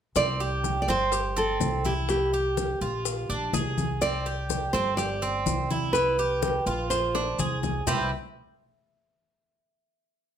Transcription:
0.16 C2 C4 D5, high bongo, high conga, maracas
0.40 G4, high bongo, high conga, maracas
0.64 high bongo, high conga, maracas
0.82 D5
0.88 G1 C4 C5, high bongo, high conga, maracas
1.12 G4, high bongo, high conga, maracas
1.36 C4 A4, high conga, maracas
1.60 C2, high bongo, low bongo, high conga, maracas
1.85 E4 G4, high conga, maracas
2.09 G4, high bongo, high conga, maracas
2.33 G4, high bongo, high conga, maracas
2.57 high bongo, high conga, maracas
2.81 A#1 F4, high bongo, high conga, maracas
3.05 high bongo, high conga, maracas
3.29 A#1 D4, high conga, maracas
3.53 C2 G#4, high bongo, low bongo, high conga, maracas
3.78 high conga, maracas
4.02 C4 D5, high bongo, maracas
4.26 G4, high bongo, high conga, maracas
4.50 high bongo, high conga, maracas
4.73 G1 C4 C5, high bongo, high conga, maracas
4.97 G4 D5, high bongo, high conga, maracas
5.22 C4, high conga, maracas
5.46 C2, high bongo, low bongo, high conga, maracas
5.70 E4, high conga, maracas
5.93 B4, high bongo, high conga, maracas
6.18 G4, high bongo, high conga, maracas
6.42 high bongo, high conga, maracas
6.66 A#1 F4, high bongo, high conga, maracas
6.90 C5, high bongo, high conga, maracas
7.15 D4, high bongo, high conga, maracas
7.39 C2 G#4, high conga, maracas
7.63 low bongo, high conga, maracas
7.87 C2 C4 G4 B4 E5, low bongo, low conga, maracas

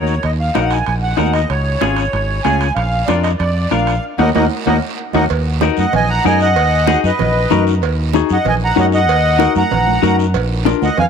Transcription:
Already playing: D#2 D#4 F#4 A#4 C#5
0.07 short guiro
0.23 D#2 D#5, high conga, high timbale, long guiro
0.40 F5
0.55 A#1 D#4 F#4 A#4 F#5, high conga, high timbale, short guiro
0.61 F5 F#5
0.70 G#5, high timbale, short guiro
0.86 A#1 G#5, high conga, high timbale, long guiro
1.03 F#5
1.17 D#2 D#4 F#4 A#4, high conga, high timbale, low timbale, short guiro
1.33 D#5, high timbale, short guiro
1.50 C#2 C#5, high conga, high timbale, long guiro
1.81 G#1 C#4 F4 G#4, high conga, high timbale, short guiro
1.96 high timbale, short guiro
2.13 G#1, high conga, high timbale, long guiro
2.43 C#2 C#4 F4 G#4 G#5, high conga, high timbale, low timbale, short guiro
2.61 high timbale, short guiro
2.75 A#1 F5, high conga, high timbale, long guiro
3.06 F2 D4 F4 A#4 D5, high conga, high timbale, short guiro
3.22 D#5, high timbale, short guiro
3.38 F2 D5, high conga, high timbale, long guiro
3.71 A#1 D4 F4 A#4 F5, high conga, high timbale, short guiro
3.87 high timbale, short guiro
4.18 D#2 A#3 D#4 F#4 A#4 D#5 F#5, high conga, high timbale, long guiro
4.35 D#2 A#3 D#4 F#4 A#4 D#5 F#5, high conga, high timbale, long guiro
4.66 D#2 A#3 D#4 F#4 A#4 D#5 F#5, high conga, high timbale
5.13 D#2 A#3 D#4 F#4 A#4 D#5 F#5, high conga, high timbale, long guiro
5.30 D#2, cowbell, long guiro
5.61 D#4 F#4 A#4, high conga, short guiro
5.77 F#2 D#5 F#5, high conga, short guiro
5.93 A#1 D#5 G#5, cowbell, high conga, low conga, long guiro
6.09 F#5 A#5
6.24 F#2 D#4 F#4 A#4 D#5 G#5, high conga, low timbale, short guiro
6.40 D#5 F#5, short guiro
6.56 D#2, cowbell, high conga, long guiro
6.87 D#4 F#4 G#4, high conga, short guiro
7.04 F#2 B4 D#5, short guiro
7.19 A#1, cowbell, high conga, low conga, long guiro
7.50 F#2 D#4 F#4 A#4 A#5, high conga, low conga, short guiro
7.67 short guiro
7.82 D#2, cowbell, high conga, long guiro
8.13 D#4 F#4 G#4, high conga, short guiro
8.29 F#2 D#5 F#5, short guiro
8.45 A#1 D#5 G#5, cowbell, high conga, low conga, long guiro
8.64 F#5 A#5
8.76 F#2 D#4 F#4 A#4 D#5 F#5, high conga, low timbale, short guiro
8.92 D#5 F#5, short guiro
9.08 D#2, cowbell, high conga, long guiro
9.39 D#4 F#4 A#4, high conga, short guiro
9.55 F#2 F#5 A#5, high conga, short guiro
9.71 A#1, cowbell, high conga, low conga, long guiro
9.87 high conga
10.03 F#2 D#4 F#4 A#4 A#5, high conga, short guiro
10.19 short guiro
10.34 A#1, cowbell, high conga, long guiro
10.65 D4 F4 A#4, high conga, short guiro
10.82 D2 D#5 F#5, high conga, short guiro
10.97 F2 F5 G#5, cowbell, high conga, low conga, long guiro

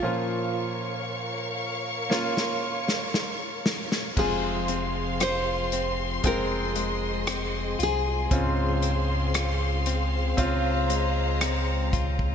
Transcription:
Already playing: F4
0.02 A#2 F3 A#3 C#4 F4 A#4 C#5 F5 C#6
2.10 A#3 C#4 F4, snare
2.37 snare
2.88 snare
3.14 snare
3.66 snare
3.92 snare
4.16 F1 F2 C3 G#3 C4 F4 G#4 C5 F5 C6, kick, crash
4.68 C4, closed hi-hat
5.20 F4 C5, cross-stick, closed hi-hat
5.72 C4, closed hi-hat
6.24 F1 G#3 C4 F4 A#4 D#5 G5, kick, closed hi-hat
6.76 G#3, closed hi-hat
7.27 C4, cross-stick, closed hi-hat
7.79 C2 F4 G#4, closed hi-hat
8.31 C#2 G#2 C#3 C4 C#4 F4 C5 F5 C6, kick, closed hi-hat
8.82 C4, closed hi-hat
9.34 F4, cross-stick, closed hi-hat
9.86 C4, closed hi-hat
10.36 C#2 C4 C#4 F4 A#5, kick, closed hi-hat
10.90 G#3, closed hi-hat
11.41 C4, cross-stick, closed hi-hat
11.93 F4, kick, closed hi-hat
12.19 kick

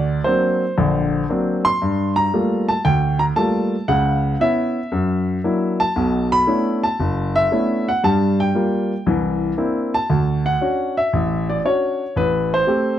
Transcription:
Already playing: D2 D5
0.24 F#3 A#3 C4 D4 C5
0.78 A#1 D3
1.29 F#3 A#3 C4 D4
1.65 C6
1.82 G2
2.16 A#5
2.33 G3 A3 A#3 F4
2.68 A5
2.85 D2 G5
3.19 A#5
3.36 G3 A3 A#3 F4 A5
3.88 C#2 C#3 F#5
4.40 B3 C#4 E4 E5
4.92 F#2
5.44 F#3 A#3 D4 E4
5.80 A5
5.96 B1 B2
6.32 B5
6.47 A3 B3 C#4 D4 E4
6.83 A5
7.00 F#1
7.36 E5
7.51 A3 B3 C#4 D4 E4
7.88 F#5
8.04 G2 G3 A5
8.40 G5
8.54 G3 A#3 F4
9.06 C2 E3
9.57 A#3 C4 D4 E4
9.94 A5
10.10 D2
10.46 F#5
10.61 C#4 D4 F#4
10.97 E5
11.13 A1
11.49 D5
11.65 C#4 D4 F#4 C#5
12.16 A1 B4
12.54 C5
12.67 A3 C4 G4

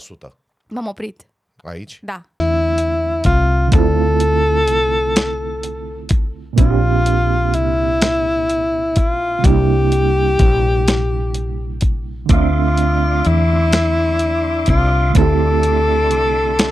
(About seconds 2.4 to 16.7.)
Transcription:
Already playing: E2 D3 A3 C4 D4 E4 E5
2.78 closed hi-hat
3.24 C2 F4, kick, closed hi-hat
3.68 D3 A3, closed hi-hat
3.72 D2 C4 A4, kick
3.76 E4 F4
4.20 closed hi-hat
4.68 C2, closed hi-hat
5.16 snare, closed hi-hat
5.63 closed hi-hat
6.09 kick, closed hi-hat
6.53 A#2 A#3
6.58 A#1 C4 D4 F4, kick, closed hi-hat
6.64 F#4
6.71 G4
7.06 closed hi-hat
7.54 C2 E4, closed hi-hat
8.02 snare, closed hi-hat
8.50 closed hi-hat
8.96 A#1 F4, kick, closed hi-hat
9.39 C3 G3
9.44 C2 A#3 D4 G4, kick, closed hi-hat
9.50 E4
9.92 closed hi-hat
10.39 A#1, kick, closed hi-hat
10.88 snare, closed hi-hat
11.34 closed hi-hat
11.81 kick, closed hi-hat
12.26 D3 A3 D4 D6, kick, closed hi-hat
12.30 D2 C4 F4 E5 C6
12.34 D4 E5
12.78 closed hi-hat
13.25 E2 E4, closed hi-hat
13.73 snare, closed hi-hat
14.19 closed hi-hat
14.66 C2 F4, kick, closed hi-hat
15.10 D3 A3
15.15 D2 C4 E4 A4, kick, closed hi-hat
15.21 G4
15.63 closed hi-hat
16.11 C2, closed hi-hat
16.59 snare, closed hi-hat

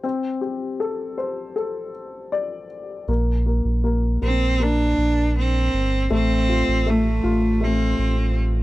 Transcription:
0.03 C4
0.41 G4
0.80 A4
1.18 C5
1.56 A4
2.32 D5
3.08 A#1 A#3
3.46 A#3
3.65 A#1
3.84 A#3
4.22 A#1 A#3 C4
4.60 A#3 D4
4.98 A#1
5.39 C4
5.73 G1
6.10 A1 A3 C4
6.49 F4
6.68 A1
6.86 A3
7.24 A1 F4
7.61 A3 C4
7.98 A1

